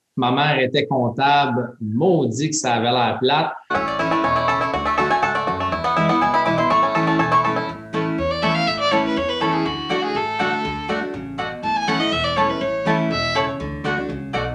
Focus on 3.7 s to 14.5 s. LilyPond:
<<
  \new Staff \with { instrumentName = "Mandolin" } { \time 4/4 \key a \major \tempo 4 = 244 e''8 d''8 cis''8 b'8 cis''8 d''8 e''8 cis''8 | d''8 e''8 fis''8 gis''8 fis''8 d''8 r4 | r8 fis''8 e''8 fis''8 gis''8 b''8 d'''8 c'''8 | cis'''4. a''8 gis''8 cis'''8 r4 |
r4 <a e' cis'' a''>8 r4. <a e' cis'' a''>8 r8 | r4 <a e' cis'' a''>8 r4. <a e' cis'' a''>8 r8 | r4 <a fis' d'' fis''>8 r4. <a fis' d'' fis''>8 r8 | r4 <a fis' d'' fis''>8 r4. <a fis' d'' fis''>8 r8 |
r4 <a e' cis'' a''>8 r4. <a e' cis'' a''>8 r8 | r4 <a e' cis'' a''>8 r4. <a e' cis'' a''>8 r8 | r4 <a fis' d'' fis''>8 r4. <a fis' d'' fis''>8 r8 | }
  \new Staff \with { instrumentName = "Fiddle" } { \time 4/4 \key a \major r1 | r1 | r1 | r1 |
r2 cis''8 d''8 e''8 f''8 | e''8 d''8 cis''8 b'8 cis''8 b'8 a'8 gis'8 | fis'4. gis'8 a'2~ | a'4 r2. |
a''8 gis''8 fis''8 dis''8 e''8 d''8 cis''8 b'8 | cis''4 r4 e''4 cis''8 r8 | r1 | }
  \new Staff \with { instrumentName = "Five-string banjo" } { \time 4/4 \key a \major cis'4 e'8 a8 cis'8 e'8 a'8 e'8 | fis'8 a8 a'8 a8 a'8 a8 fis'8 a8 | e'8 b8 e'8 b8 e'8 e'8 e'8 e'8 | a8 cis'8 a'8 a8 a'8 e'8 a'8 e'8 |
r1 | r1 | r1 | r1 |
r1 | r1 | r1 | }
  \new Staff \with { instrumentName = "Steel-string acoustic guitar" } { \time 4/4 \key a \major << { r4 <e a cis' e'>8 <cis' e'>8 r2 | r4 <d a d' fis'>8 <d' fis'>8 r2 | r4 <e gis b e'>8 <b e'>8 r4 <e gis b e'>8 <b e'>8 | r4 <e a cis' e'>4 r4 <e a cis' e'>8 <cis' e'>8 |
r4 <e a cis' e'>4 r4 <e a cis' e'>4 | r4 <e a cis' e'>4 r4 <e a cis' e'>4 | r4 <d a d' fis'>4 r4 <d a d' fis'>4 | r4 <d a d' fis'>8 <d' fis'>8 r2 |
r4 <e a cis' e'>8 <cis' e'>8 r4 <e a cis' e'>8 <cis' e'>8 | r4 <e a cis' e'>4 r2 | r4 <d a d' fis'>8 <d' fis'>8 r2 | } \\ { a,2 b,4 cis4 | d2 gis,4 fis,4 | e,2 b,2 | a,2 e,2 |
a,2 e,2 | a,2 e,2 | d2 a,2 | d2 cis4 b,4 |
a,2 e,2 | a,2 b,4 cis4 | d2 cis4 b,4 | } >> }
  \new Staff \with { instrumentName = "Upright bass" } { \clef bass \time 4/4 \key a \major a,,2 e,,2 | d,2 cis,4 d,4 | e,2 cis,4 b,,4 | a,,2 e,,2 |
a,,2 e,2 | a,,2 e,2 | d,2 a,,2 | d,2 a,,2 |
a,,2 e,,2 | a,,2 e,,2 | d,4 d,4 cis,4 b,,4 | }
>>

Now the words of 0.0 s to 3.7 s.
Ma mère était comptable, maudit que ça avait l'air plate.